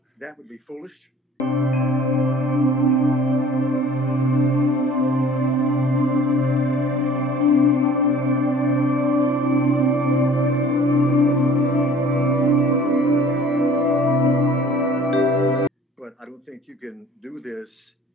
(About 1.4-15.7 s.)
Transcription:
Already playing: ambient pad C3 C4 D4 C5 E5
1.73 vibraphone C4
4.91 vibraphone C6
6.88 vibraphone F#3
7.64 ambient pad C3
9.24 vibraphone E4
9.47 ambient pad B4
9.84 ambient pad E5
11.00 vibraphone D4
11.09 vibraphone D5
15.13 vibraphone G4

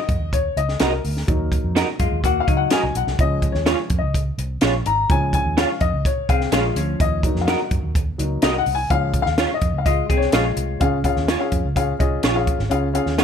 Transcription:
Already playing: upright piano D#5
0.09 fingered electric bass F#2, kick, closed hi-hat
0.21 fingered electric bass D#2
0.33 upright piano C#5, kick, closed hi-hat
0.57 fingered electric bass C#2, upright piano D#5, closed hi-hat
0.69 snare
0.80 fingered electric bass C2, clean electric guitar D#4 F#4 A#4 D#5, upright piano A#4, snare, closed hi-hat
1.04 fingered electric bass D2, open hi-hat
1.17 snare
1.28 fingered electric bass D#2, upright piano F#3 A#3 D#4, kick, closed hi-hat
1.52 kick, closed hi-hat
1.64 fingered electric bass F2
1.75 clean electric guitar D#4 F#4 A#4 D#5, snare, closed hi-hat
2.00 fingered electric bass F#2, hollow-body jazz guitar G#3 F4, kick, closed hi-hat
2.12 fingered electric bass D#2
2.24 hollow-body jazz guitar A#3 F#4, upright piano F#5, kick, closed hi-hat
2.40 upright piano F5
2.47 fingered electric bass C#2, hollow-body jazz guitar F#3 D#4, kick, closed hi-hat
2.57 upright piano F#5
2.71 clean electric guitar D#4 F#4 A#4 D#5, upright piano G#5, snare, closed hi-hat
2.83 fingered electric bass C2
2.95 fingered electric bass B1, upright piano F#5, closed hi-hat
3.07 fingered electric bass C2, snare
3.19 fingered electric bass C#2, upright piano F3 G#3 C#4 D#5, kick, closed hi-hat
3.42 kick, closed hi-hat
3.52 fingered electric bass D#2, upright piano C#5, snare
3.66 clean electric guitar C#4 F4 G#4 C#5, snare, closed hi-hat
3.90 fingered electric bass F2, kick, closed hi-hat
3.99 fingered electric bass C#2, upright piano D#5
4.14 kick, closed hi-hat
4.38 fingered electric bass C2, closed hi-hat
4.61 fingered electric bass A#1, clean electric guitar C#4 F4 G#4 C#5, snare, closed hi-hat
4.86 fingered electric bass G#1, upright piano A#5, closed hi-hat
5.10 fingered electric bass C#2, upright piano F3 G#3 C#4 G#5, kick, closed hi-hat
5.33 upright piano G#5, kick, closed hi-hat
5.45 fingered electric bass D#2
5.57 clean electric guitar C#4 F4 G#4 C#5, upright piano F5, snare, closed hi-hat
5.81 fingered electric bass F2, upright piano D#5, kick, closed hi-hat
5.94 fingered electric bass C#2
6.05 upright piano C#5, kick, closed hi-hat
6.18 muted fingered electric bass stroke
6.29 fingered electric bass C2, hollow-body jazz guitar C4 G#4, upright piano F5, kick, closed hi-hat
6.41 snare
6.52 fingered electric bass A#1, hollow-body jazz guitar G#3 F4, clean electric guitar C#4 F4 G#4 C#5, snare, closed hi-hat
6.75 fingered electric bass D2, hollow-body jazz guitar F3 C#4, closed hi-hat
7.00 fingered electric bass D#2, upright piano D#5, kick, closed hi-hat
7.23 upright piano F#3 A#3 D#4, kick, closed hi-hat
7.35 fingered electric bass F2, snare
7.41 upright piano F5
7.47 clean electric guitar D#4 F#4 A#4 D#5, upright piano F#5, snare, closed hi-hat
7.71 fingered electric bass F#2, kick, closed hi-hat
7.83 fingered electric bass D#2
7.95 kick, closed hi-hat
8.18 fingered electric bass C#2, upright piano F#3 A#3 D#4, closed hi-hat
8.42 fingered electric bass C2, clean electric guitar D#4 F#4 A#4 D#5, upright piano D#5, snare, closed hi-hat
8.58 upright piano F#5
8.66 fingered electric bass C2, open hi-hat
8.75 upright piano G#5
8.90 fingered electric bass C#2, upright piano F3 G#3 C#4 F5, kick, closed hi-hat
9.14 kick, closed hi-hat
9.22 fingered electric bass D#2, upright piano F5, snare
9.38 clean electric guitar C#4 F4 G#4 C#5, snare, closed hi-hat
9.54 upright piano D#5
9.61 fingered electric bass F2, kick, closed hi-hat
9.73 fingered electric bass C#2
9.78 upright piano F5
9.86 hollow-body jazz guitar G#3 F4, upright piano D#5, kick, closed hi-hat
10.09 fingered electric bass C2, hollow-body jazz guitar C4 G#4, kick, closed hi-hat
10.17 upright piano C#5
10.21 snare
10.32 fingered electric bass A#1, hollow-body jazz guitar G#3 F4, clean electric guitar C#4 F4 G#4 C#5, snare, closed hi-hat
10.57 fingered electric bass C2, closed hi-hat
10.80 fingered electric bass C#2, upright piano C#3 C#4 F4 G#4 F5, kick, closed hi-hat
11.04 upright piano C#4 F4 G#4 F5, kick, closed hi-hat
11.16 fingered electric bass D#2, snare
11.28 clean electric guitar C#4 F4 G#4 C#5, snare, closed hi-hat
11.39 upright piano C#4 F4 G#4 F5
11.52 fingered electric bass F2, kick, closed hi-hat
11.64 fingered electric bass C#2
11.76 upright piano C#4 F4 G#4 F5, kick, closed hi-hat
11.99 fingered electric bass C2, upright piano C#4 F4 G#4 D#5, kick, closed hi-hat
12.23 fingered electric bass A#1, clean electric guitar C#4 F4 G#4 C#5, snare, closed hi-hat
12.35 upright piano C#4 F4 G#4 F5
12.47 kick, closed hi-hat
12.59 fingered electric bass G#1, snare
12.69 fingered electric bass C#2, upright piano C#3 C#4 F4 G#4 F5, closed hi-hat
12.94 upright piano C#4 F4 G#4 F5, closed hi-hat
13.06 fingered electric bass D#2, snare
13.18 clean electric guitar C#4 F4 G#4 C#5, snare, closed hi-hat

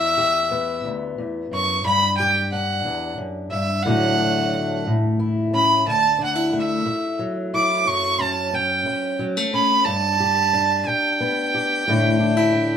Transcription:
Already playing: steel-string acoustic guitar E2, fiddle E5
0.18 steel-string acoustic guitar G4
0.51 steel-string acoustic guitar B3
0.84 steel-string acoustic guitar D2
1.18 steel-string acoustic guitar E2
1.51 steel-string acoustic guitar F#2, fiddle C#6
1.85 steel-string acoustic guitar G2, fiddle B5
2.17 steel-string acoustic guitar G4, fiddle G5
2.52 steel-string acoustic guitar D4, fiddle F#5
2.85 steel-string acoustic guitar E2
3.18 steel-string acoustic guitar F#2
3.51 steel-string acoustic guitar G2, fiddle E5
3.83 steel-string acoustic guitar A2 D3 F#3 A3, fiddle F#5
3.88 steel-string acoustic guitar F#4
4.21 steel-string acoustic guitar F#4
4.54 steel-string acoustic guitar A3
4.87 steel-string acoustic guitar A2
5.20 steel-string acoustic guitar E4
5.53 steel-string acoustic guitar C#4, fiddle B5
5.86 steel-string acoustic guitar D2, fiddle A5
6.18 steel-string acoustic guitar D4
6.24 fiddle F#5
6.35 steel-string acoustic guitar E4
6.53 steel-string acoustic guitar A3
6.59 fiddle E5
6.86 muted steel-string acoustic guitar stroke
7.19 steel-string acoustic guitar F#3
7.54 steel-string acoustic guitar E4, fiddle D6
7.85 steel-string acoustic guitar F#2, fiddle C#6
8.19 steel-string acoustic guitar C#4, fiddle A5
8.53 steel-string acoustic guitar C#4, fiddle G5
8.86 muted steel-string acoustic guitar stroke
9.19 steel-string acoustic guitar F#3
9.37 steel-string acoustic guitar A3
9.54 steel-string acoustic guitar C#4, fiddle B5
9.85 steel-string acoustic guitar G2, fiddle A5
10.20 steel-string acoustic guitar G4
10.53 steel-string acoustic guitar D4
10.87 fiddle G5, muted steel-string acoustic guitar stroke
11.20 steel-string acoustic guitar B3
11.55 steel-string acoustic guitar G4
11.88 steel-string acoustic guitar A2 D3 A3 D4 E4
12.20 steel-string acoustic guitar D4
12.37 steel-string acoustic guitar E4
12.54 steel-string acoustic guitar D4

